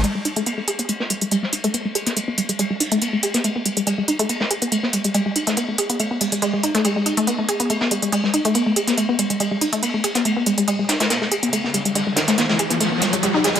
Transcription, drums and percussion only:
0.04 closed hi-hat, ride
0.15 ride
0.25 closed hi-hat, ride
0.36 closed hi-hat
0.46 closed hi-hat, ride
0.58 ride
0.68 closed hi-hat, ride
0.78 closed hi-hat, ride
0.88 closed hi-hat, ride
1.00 snare
1.10 closed hi-hat, ride
1.21 closed hi-hat
1.31 closed hi-hat, ride
1.43 snare
1.53 closed hi-hat, ride
1.64 closed hi-hat
1.74 closed hi-hat, ride
1.95 closed hi-hat, ride
2.06 snare, closed hi-hat
2.17 closed hi-hat, ride
2.37 closed hi-hat, ride
2.49 closed hi-hat, ride
2.59 closed hi-hat, ride
2.70 ride
2.80 closed hi-hat, open hi-hat
2.92 closed hi-hat
3.02 closed hi-hat, ride
3.13 ride
3.23 closed hi-hat, ride
3.34 snare, closed hi-hat
3.44 closed hi-hat, ride
3.56 ride
3.66 closed hi-hat, ride
3.77 closed hi-hat
3.87 closed hi-hat, ride
3.98 ride
4.08 closed hi-hat, ride
4.19 closed hi-hat, ride
4.29 closed hi-hat, ride
4.40 snare
4.50 closed hi-hat, ride
4.62 closed hi-hat
4.72 closed hi-hat, ride
4.83 snare
4.93 closed hi-hat, ride
5.04 closed hi-hat
5.14 closed hi-hat, ride
5.36 closed hi-hat, ride
5.47 snare, closed hi-hat
5.56 closed hi-hat, ride
5.78 closed hi-hat, ride
5.90 closed hi-hat, ride
6.00 closed hi-hat, ride
6.11 ride
6.21 closed hi-hat, open hi-hat
6.32 closed hi-hat
6.42 closed hi-hat, ride
6.53 ride
6.63 closed hi-hat, ride
6.75 snare, closed hi-hat
6.84 closed hi-hat, ride
6.96 ride
7.06 closed hi-hat, ride
7.17 closed hi-hat
7.27 closed hi-hat, ride
7.39 ride
7.48 closed hi-hat, ride
7.60 closed hi-hat, ride
7.70 closed hi-hat, ride
7.81 snare
7.91 closed hi-hat, ride
8.02 closed hi-hat
8.12 closed hi-hat, ride
8.24 snare
8.34 closed hi-hat, ride
8.45 closed hi-hat
8.54 closed hi-hat, ride
8.76 closed hi-hat, ride
8.88 snare, closed hi-hat
8.97 closed hi-hat, ride
9.19 closed hi-hat, ride
9.30 closed hi-hat, ride
9.40 closed hi-hat, ride
9.51 ride
9.61 closed hi-hat, open hi-hat
9.73 closed hi-hat
9.83 closed hi-hat, ride
9.94 ride
10.04 closed hi-hat, ride
10.15 snare, closed hi-hat
10.25 closed hi-hat, ride
10.37 ride
10.46 closed hi-hat, ride
10.58 closed hi-hat
10.68 closed hi-hat, ride
10.79 ride
10.89 snare, closed hi-hat, ride
11.00 snare, closed hi-hat, ride
11.10 snare, closed hi-hat, ride
11.22 snare
11.32 closed hi-hat, ride
11.43 closed hi-hat
11.53 closed hi-hat, ride
11.65 snare
11.74 closed hi-hat, ride
11.85 closed hi-hat
11.95 closed hi-hat, ride
12.16 snare, closed hi-hat, ride
12.27 snare, closed hi-hat, ride
12.38 snare, closed hi-hat, ride
12.49 snare, ride
12.59 closed hi-hat, ride
12.70 closed hi-hat, ride
12.80 closed hi-hat, ride
12.92 ride
13.02 snare, closed hi-hat, ride
13.13 closed hi-hat
13.23 closed hi-hat, ride
13.44 snare, closed hi-hat, ride
13.56 closed hi-hat, ride

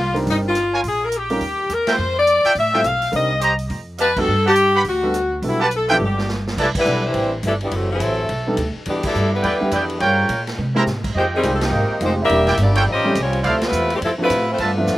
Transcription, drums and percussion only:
0.16 open hi-hat
0.27 kick, open hi-hat
0.55 cross-stick, closed hi-hat
0.84 kick, open hi-hat
1.12 closed hi-hat
1.30 open hi-hat
1.41 kick, open hi-hat
1.70 cross-stick, closed hi-hat
1.87 snare, ride
2.27 closed hi-hat
2.45 open hi-hat
2.55 kick, open hi-hat
2.73 snare
2.84 cross-stick, closed hi-hat
3.02 open hi-hat
3.13 kick, open hi-hat
3.41 closed hi-hat
3.59 open hi-hat
3.70 kick, open hi-hat
3.98 cross-stick, closed hi-hat
4.17 kick, crash
4.56 closed hi-hat
4.84 kick, open hi-hat
5.14 cross-stick, closed hi-hat
5.42 kick, open hi-hat
5.71 closed hi-hat
5.89 open hi-hat
6.00 high tom
6.18 snare
6.29 snare
6.47 snare
6.58 kick, crash
6.75 kick, crash
6.85 hi-hat pedal
7.14 kick, ride
7.43 kick, hi-hat pedal, ride
7.61 ride
7.71 kick, ride
8.00 kick, hi-hat pedal, ride
8.29 kick, ride
8.57 kick, hi-hat pedal, ride
8.86 kick, ride
9.03 kick, crash
9.15 hi-hat pedal
9.43 kick, ride
9.71 kick, hi-hat pedal, ride
9.90 ride
10.00 kick, ride
10.29 kick, hi-hat pedal, ride
10.47 snare, ride
10.58 high tom
10.76 high tom
10.87 snare, hi-hat pedal
11.04 kick, crash
11.15 kick
11.43 kick, hi-hat pedal, ride
11.61 snare, ride
12.01 kick, hi-hat pedal, ride
12.29 kick, ride
12.47 snare, ride
12.57 kick, hi-hat pedal, ride
12.75 ride
12.87 kick
13.15 kick, hi-hat pedal, ride
13.33 ride
13.44 kick, ride
13.62 snare, ride
13.72 hi-hat pedal
13.90 ride
14.02 kick, ride
14.30 kick, hi-hat pedal, ride
14.58 kick, ride
14.87 snare, hi-hat pedal

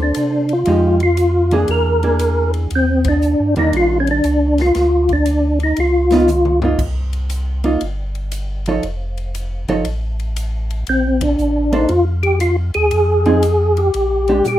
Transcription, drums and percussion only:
0.14 hi-hat pedal, ride
0.49 ride
0.65 ride
1.00 ride
1.17 hi-hat pedal, ride
1.51 ride
1.68 ride
2.03 ride
2.19 hi-hat pedal, ride
2.54 ride
2.70 ride
3.04 kick, ride
3.22 hi-hat pedal
3.56 ride
3.73 ride
4.07 ride
4.24 hi-hat pedal, ride
4.58 snare, ride
4.75 snare, ride
5.09 kick, ride
5.26 hi-hat pedal, ride
5.60 ride
5.76 ride
6.11 snare, ride
6.28 hi-hat pedal, mid tom
6.45 mid tom
6.62 floor tom
6.79 kick, crash
7.13 ride
7.30 hi-hat pedal, ride
7.64 ride
7.81 ride
8.15 ride
8.32 hi-hat pedal, ride
8.66 ride
8.83 ride
9.17 ride
9.35 hi-hat pedal, ride
9.68 ride
9.85 ride
10.20 ride
10.36 hi-hat pedal, ride
10.70 ride
10.87 ride
11.21 kick, ride
11.38 hi-hat pedal
11.72 ride
11.89 ride
12.23 ride
12.40 hi-hat pedal, ride
12.74 ride
12.91 ride
13.25 ride
13.43 hi-hat pedal, ride
13.77 ride
13.94 ride
14.28 ride
14.44 hi-hat pedal, high tom

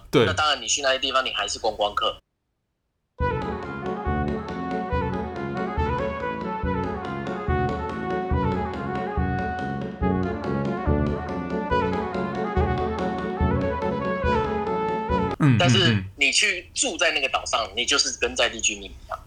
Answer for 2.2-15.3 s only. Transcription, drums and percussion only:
3.20 davul low
3.42 davul high
3.63 davul high
3.86 davul high
3.97 davul high
4.06 davul low
4.28 davul high
4.48 davul high
4.71 davul high
4.81 davul high
4.92 davul low
5.14 davul high
5.36 davul high
5.57 davul high
5.68 davul high
5.77 davul low
5.89 davul high
5.98 davul high
6.10 davul high
6.20 davul high
6.32 davul high
6.41 davul high
6.53 davul high
6.63 davul low
6.84 davul high
7.05 davul high
7.27 davul high
7.37 davul high
7.48 davul low
7.69 davul high
7.89 davul high
8.10 davul high
8.23 davul high
8.31 davul low
8.52 davul high
8.74 davul high
8.95 davul high
9.07 davul high
9.17 davul low
9.39 davul high
9.59 davul high
9.70 davul high
9.81 davul high
9.91 davul high
10.01 davul low
10.23 davul high
10.44 davul high
10.65 davul high
10.77 davul high
10.87 davul low
11.07 davul high
11.29 davul high
11.50 davul high
11.61 davul high
11.71 davul low
11.93 davul high
12.14 davul high
12.35 davul high
12.47 davul high
12.57 davul low
12.78 davul high
12.99 davul high
13.19 davul high
13.30 davul high
13.41 davul low
13.61 davul high
13.82 davul high
14.05 davul high
14.15 davul high
14.24 davul low
14.44 davul high
14.67 davul high
14.89 davul high
14.99 davul high
15.09 davul low
15.31 davul high

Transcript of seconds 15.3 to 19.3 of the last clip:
嗯，但是你去住在那个岛上，你就是跟在地居民一样。